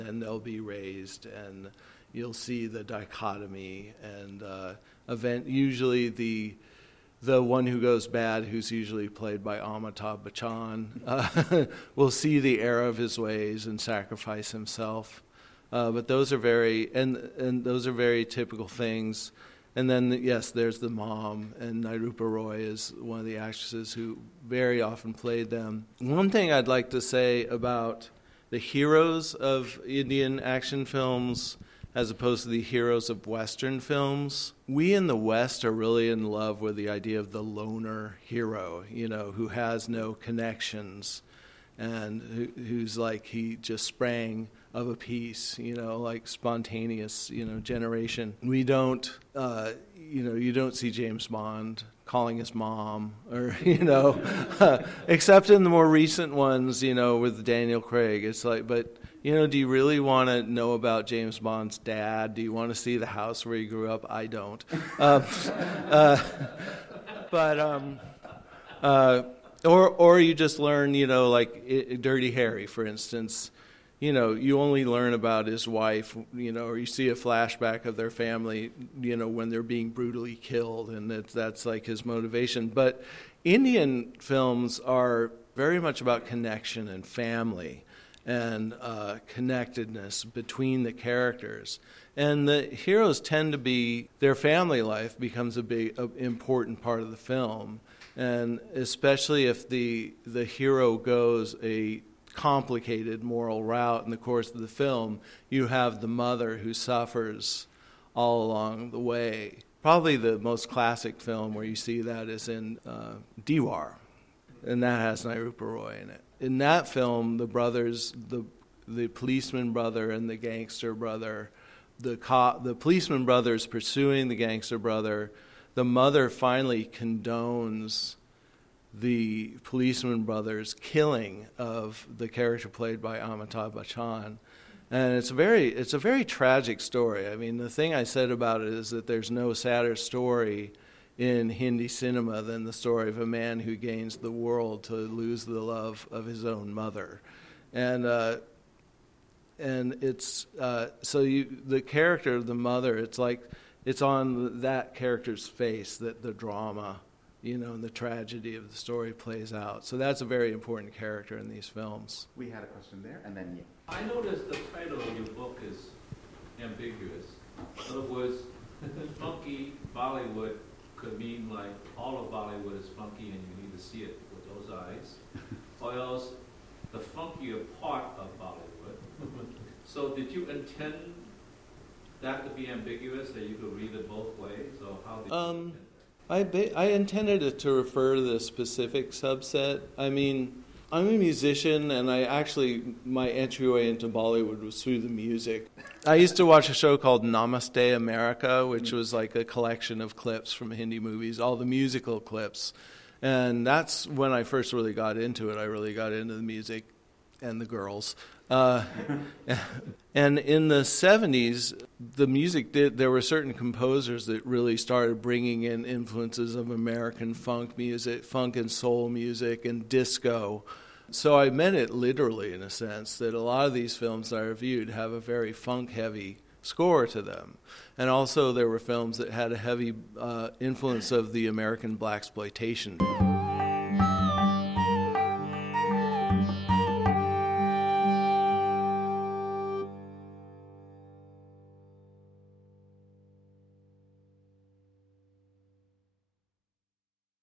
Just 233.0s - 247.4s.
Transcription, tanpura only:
Already playing: G2 D3 G3
233.41 D3
233.89 G3
234.39 G3
234.87 G2
235.38 D3
235.87 G3
236.36 G3
236.85 G2
237.07 D3
237.56 G3
238.02 G3
238.51 G2

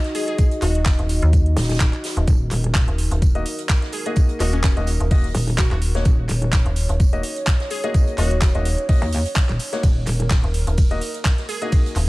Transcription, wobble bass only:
1.57 D#1
1.80 D#1
2.28 D#1
2.51 D#1
5.35 D#1
6.05 D#1
6.29 D#1
9.02 D#2
9.49 D#1
9.83 D#1
10.07 D#1

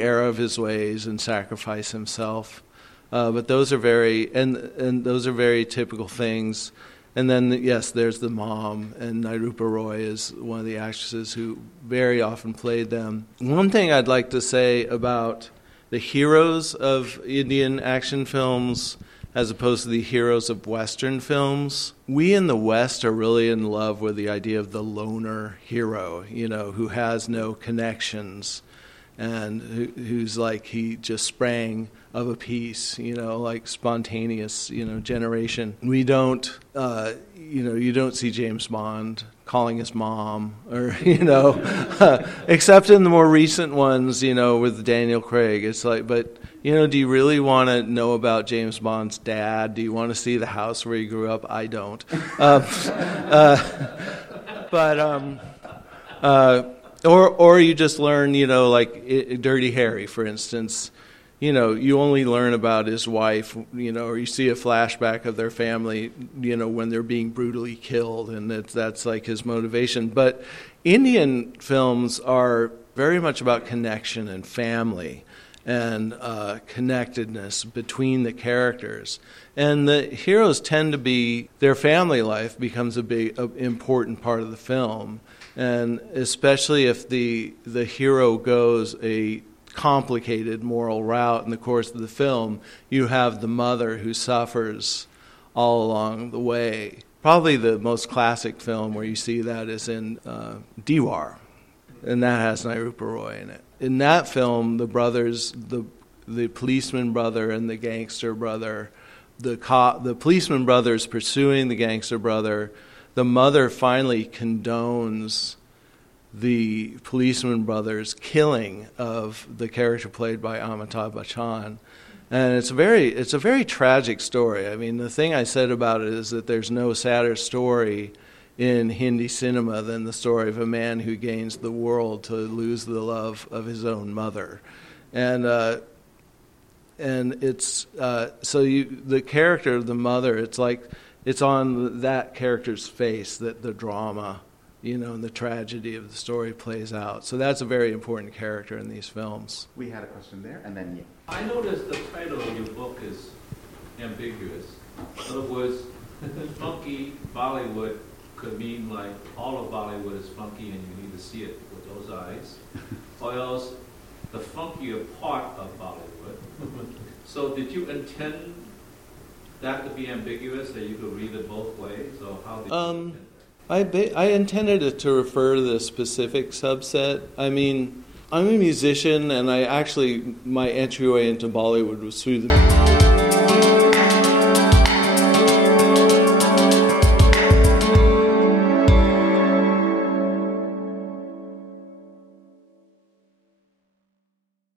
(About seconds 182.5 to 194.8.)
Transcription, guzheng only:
Already playing: A3 D4 E4 A4
182.70 F4
182.87 A4
183.18 G3
183.49 A3
183.62 G3
183.93 A3
184.24 C#4
184.55 E4
184.72 G4
185.03 G3
185.34 A3
185.48 G3
185.79 A3
186.10 C#4
186.40 E4
186.58 G4
186.89 G3
187.20 A3
187.33 C#4
187.64 E4
187.82 A3
187.95 G3
188.88 G3

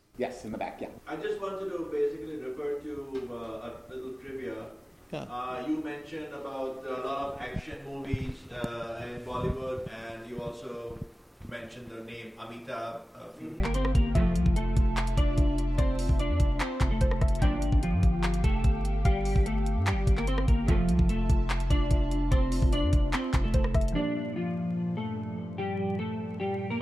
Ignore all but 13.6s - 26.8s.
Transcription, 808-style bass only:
Already playing: G1
13.95 G1
14.15 F1
14.36 C2
14.46 F1
14.77 F1
15.17 F1
15.38 F1
15.79 F1
16.09 F1
16.30 F2
16.40 F1
16.81 F1
17.01 F1
17.22 F1
17.42 G1
17.72 G1
17.93 G2
18.03 G1
18.44 F1
18.64 G1
19.05 G1
19.36 G1
19.77 G2
19.92 G1
20.07 G1
20.48 G1
20.68 F1
20.89 C2
20.99 F1
21.30 F1
21.70 F1
21.91 F1
22.32 F1
22.62 F1
22.83 F2
22.93 F1
23.34 F1
23.54 F1
23.75 F1

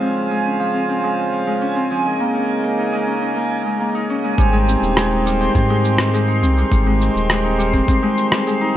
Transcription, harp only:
Already playing: F3 G#3 D#4
0.02 C4
0.31 G#3
0.46 C#4
0.60 F3
0.74 C4
0.89 C4
1.04 G#3
1.33 F3
1.47 G#3
1.61 C#4
1.76 C4
1.91 F3
2.05 G#3
2.20 A#3
2.35 C#4
2.64 A#3
2.78 D#4
2.93 G#3
3.07 C#4
3.22 C#4
3.36 A#3
3.66 G#3
3.80 A#3
3.95 D#4
4.10 C#4
4.24 G#3
4.39 G3
4.53 G#3
4.68 C4
4.97 G#3
5.11 D#4
5.26 G3
5.41 C4
5.56 C4
5.70 G#3
5.99 G3
6.14 G#3
6.28 D#4
6.43 C4
6.57 G3
6.72 G3
6.86 G#3
7.01 C4
7.30 G#3
7.44 D#4
7.59 G3
7.73 C4
7.88 C4
8.03 G#3
8.32 G3
8.47 G#3
8.61 D#4

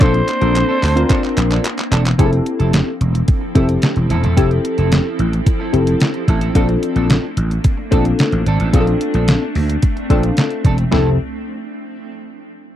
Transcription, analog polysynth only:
0.00 C4 D4 F4 A4
0.41 C4 D4 F4 A4
0.96 C4 D4 F4 A#4
2.19 C4 E4 G4 G#4
2.26 A4
3.55 C4 E4 G4 A4
4.37 C4 E4 G4 A4
5.73 C4 E4 G4 A4
6.55 C4 D4 F4 A4
7.91 C4 D4 F4 A4
8.73 C4 D4 F4 G#4
8.80 A4
10.10 C4 D4 F4 A4
10.91 C4 E4 G4 A4

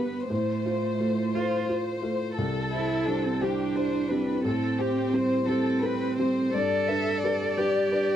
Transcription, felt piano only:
Already playing: G2 B3 G4 B4
0.30 A2
0.65 F4 C5
1.00 A3 F4 C5
1.34 A3 F4 C5
1.69 F4 C5
2.02 A3 F4 C5
2.38 C2
2.74 E4 C5
3.08 G3 E4 C5
3.41 G3 E4 C5
3.76 E4 C5
4.10 G3 C4 E4
4.45 A2
4.78 C4 C5
5.13 G3 C4 C5
5.47 G3 C4 C5
5.82 C4 A4
6.18 G3 C4 C5
6.55 G2
6.89 D4 B4
7.24 G3 D4 B4
7.57 G3 D4 B4
7.92 D4 B4

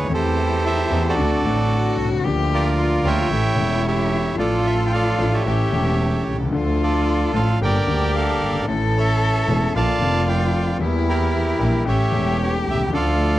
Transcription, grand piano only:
0.05 D#2 E3
0.10 E2 E3 A3 C4 G4
0.90 E2 E3 A3 C4 G4
1.17 D2 D3 A3 C4 F#4
1.43 A1 A2 D3 A3 C4
1.47 F#4
2.05 B1
2.12 C2
2.19 C#2
2.24 D2 D3 F3 A#3 D4 G4
3.03 D2 D3 F3 A#3 D4 G4
3.30 A1 A2 E3 A3 C#4 G4
3.55 E1 E2 E3 A3 C#4 G4
4.35 A1 A2 F3 A3 D4
4.40 A4
5.18 A1 A2 F3 A3 D4 A4
5.45 A1 A2 E3 A3 C#4 G4
5.70 E1 E2 E3 A3 C#4
5.75 G4
6.33 B1
6.38 C2
6.45 C#2
6.50 D2 D3 F3 A3 D4
6.54 A4
7.33 A1 A2 F3 A3 D4 A4
7.61 G1 G2 G3 A#3 D4 A4
7.86 D2 D3 G3 A#3 D4 G4
8.48 F#1
8.55 G1
8.61 G#1
8.66 A1 A2 E3 A3 C#4
8.70 A4
9.48 E1 E2 E3 A3 C#4 A4
9.75 A#1 A#2 F3 A#3 D4 A4
9.99 F1 F2 F3 A#3 D4
10.03 A4
10.79 E2 E3 G3 A#3
10.83 G4
11.59 A#1 A#2 E3 G3 A#3 G4
11.85 A1 A2 E3 A3 C#4 G4
12.11 E1 E2 E3 A3 C#4 G4
12.74 B1
12.80 C2
12.87 C#2 F3
12.92 D2 D3 A3 D4 A4

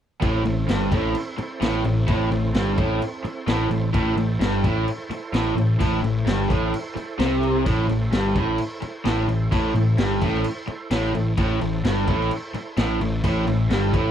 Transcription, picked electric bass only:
0.23 A1
0.46 A1
0.68 G1
0.92 A1
1.39 muted picked electric bass stroke
1.61 A1
1.84 A1
2.08 A1
2.31 A1
2.54 G1
2.78 A1
3.24 muted picked electric bass stroke
3.47 A1
3.70 A1
3.94 A1
4.16 A1
4.40 G1
4.64 A1
5.10 muted picked electric bass stroke
5.33 A1
5.55 A1
5.81 A1
6.03 A1
6.27 G1
6.51 A1
6.96 muted picked electric bass stroke
7.19 C2
7.66 A1
7.90 A1
8.13 G1
8.35 A1
8.83 muted picked electric bass stroke
9.05 A1
9.28 A1
9.52 A1
9.75 A1
9.97 G1
10.21 A1
10.68 muted picked electric bass stroke
10.91 A1
11.15 A1
11.38 A1
11.61 A1
11.84 G1
12.08 A1
12.54 muted picked electric bass stroke
12.77 A1
13.01 A1
13.24 A1
13.47 A1
13.70 G1
13.94 A1

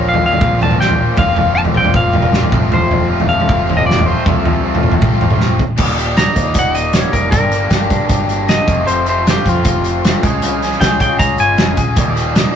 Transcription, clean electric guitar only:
0.09 F5
0.26 F5
0.63 A5
0.81 G5
1.19 F5
1.55 A5
1.77 G5
1.96 F5
2.74 C5
3.29 F5
3.77 D#5
3.86 D5
4.06 C5
4.26 A4
6.17 A#5
6.59 F#5
6.75 D#5
6.95 C#5
7.13 A#4
7.31 A#4
8.49 D#5
8.87 C5
9.09 C5
9.30 G4
9.49 F4
10.81 G5
11.01 G5
11.19 A#5
11.40 G#5

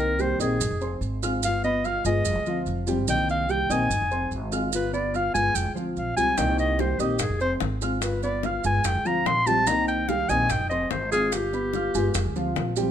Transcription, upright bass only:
Already playing: C2
0.39 A#1
0.60 G#1
0.71 F1
1.01 G#1
1.42 G1
2.05 G1
2.26 F1
2.35 D2
2.67 F1
3.08 C2
3.70 A#1
3.90 G#1
4.01 F1
4.31 G#1
4.72 G1
5.35 G1
5.55 F1
5.66 D2
5.97 A#1
6.17 C2
6.38 C2
6.99 A#1
7.20 G#1
7.30 F1
7.61 G#1
8.02 G1
8.65 G1
8.85 F1
8.95 D2
9.25 A#1
9.67 C2
10.29 A#1
10.49 G#1
10.60 F1
10.91 G#1
11.32 G1
11.94 G1
12.15 F1
12.26 D2
12.57 A#1

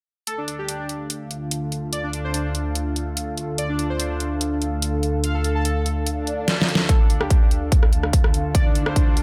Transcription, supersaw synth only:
0.27 A4
0.38 D4
0.48 D4
0.59 G4
0.69 D4
0.79 D4
1.93 D5
2.04 D4
2.13 D4
2.24 C5
2.34 D4
2.45 D4
3.58 D5
3.69 D4
3.79 D4
3.90 C5
4.00 D4
4.10 D4
5.24 F5
5.34 A4
5.44 A4
5.55 A5
5.65 A4
5.76 A4
6.89 A4
7.00 D4
7.10 D4
7.21 G4
7.31 D4
7.42 D4
8.55 D5
8.66 D4
8.76 D4
8.86 C5
8.96 D4
9.07 D4

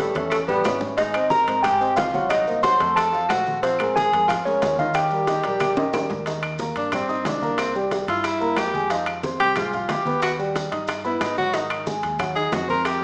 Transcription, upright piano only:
0.00 G3 G4 G5
0.15 C#4 C#5 E5
0.49 G3 G4 G5
0.66 C#4 C#5 E5
0.99 G#3 G#4 G#5
1.15 C4 C5 D#5
1.47 C4 C5 D#5
1.64 G#3 G#4 G#5
1.80 C4 C5 D#5
2.14 F#3 F#4 F#5
2.47 A#3 A#4 C5
2.63 F#3 F#4 F#5
2.80 A3 A4 C5
3.12 F3 F4 F5
3.30 A3 A4 C5
3.63 F3 F4 F5
3.80 G#3 G#4 A#4
4.12 G#3 G#4 A#4
4.29 F3 F4 F5
4.45 G#3 G#4 A#4
4.79 D#3 D#4 D#5
5.12 G3 G4 A#4
5.28 D#3 D#4 D#5
5.44 G3 G4 A#4
5.77 D#3 D#4 D#5
5.94 G3 G4 A#4
6.26 D#3 D#4 D#5
6.60 A#3 A#4 A#5
6.92 G3 G4 G5
7.09 D#4 D#5 D#6
7.42 A#3 A#4 A#5
7.75 G3 G4 G5
8.08 E4 E5 E6
8.40 A#3 A#4 A#5
8.73 G#3 G#4 G#5
8.90 F3 F4 F5
9.23 C4 C5 C6
9.56 G#3 G#4 G#5
9.73 F4 F5 F6
10.06 B3 B4 B5
10.39 G3 G4 G5
10.71 D#4 D#5 D#6
11.04 B3 B4 B5
11.38 F#3 F#4 F#5
11.54 D#3 D#4 D#5
11.87 G#3 G#4 G#5
12.19 F#3 F#4 F#5
12.35 D#4 D#5 D#6
12.68 C4 C5 C6

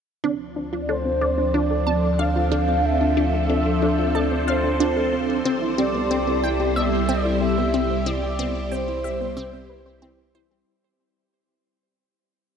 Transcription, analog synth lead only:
0.82 D5
0.89 C5
1.54 D5
2.19 F5
2.84 E5
4.15 D5
4.48 C5
5.78 D5
6.76 E5
7.22 D5
7.41 E5
8.06 D5
8.71 C5

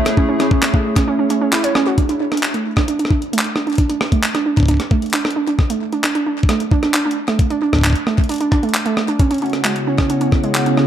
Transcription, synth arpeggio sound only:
0.17 C#4
0.29 C#4
0.40 C#4
0.51 C#4
0.74 A3
0.96 C#4
1.08 C#4
1.19 C#4
1.30 C#4
1.41 C#4
1.53 E4
1.64 C#5
1.75 C#4
1.87 F#4
1.98 D4
2.09 D4
2.20 D4
2.32 D4
2.54 A3
2.77 D4
2.88 D4
2.99 D4
3.11 D4
3.33 A3
3.56 D4
3.67 D4
3.78 D4
3.89 D4
4.12 A3
4.35 D4
4.46 D4
4.57 D4
4.68 D4
4.91 A3
5.14 D4
5.25 D4
5.36 D4
5.47 D4
5.70 A3
5.93 D4
6.04 D4
6.15 D4
6.26 D4
6.49 A3
6.72 D4
6.83 D4
6.94 D4
7.05 D4
7.28 A3
7.50 D4
7.62 D4
7.73 D4
7.84 D4
8.07 A3
8.29 D4
8.41 D4
8.52 D4
8.63 A3
8.86 A3
9.08 D4
9.20 C#4
9.31 C#4
9.42 C#4
9.65 G#3
9.87 C#4
9.99 C#4
10.10 C#4
10.21 C#4
10.44 G#3
10.66 C#4
10.78 C#4

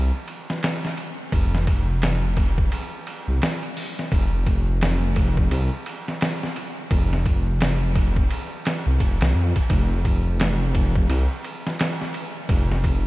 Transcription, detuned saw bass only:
Already playing: C2
1.32 F1
3.28 C2
4.12 F1
5.51 C2
6.91 F1
8.86 C2
9.00 F1
9.21 C2
9.35 F2
9.70 F1
11.09 C2
12.49 F1

